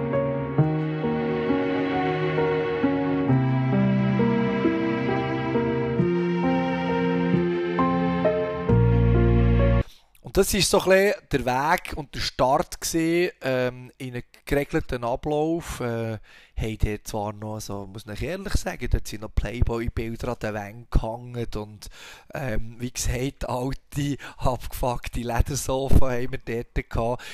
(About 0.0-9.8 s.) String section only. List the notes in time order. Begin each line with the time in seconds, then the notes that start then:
Already playing: C3 C#3 A#3
0.59 D#3 C#4 F#4
3.30 C3 A#3 E4
5.98 F3 C4 A#4
7.34 A4
8.68 A#3 C#4 F4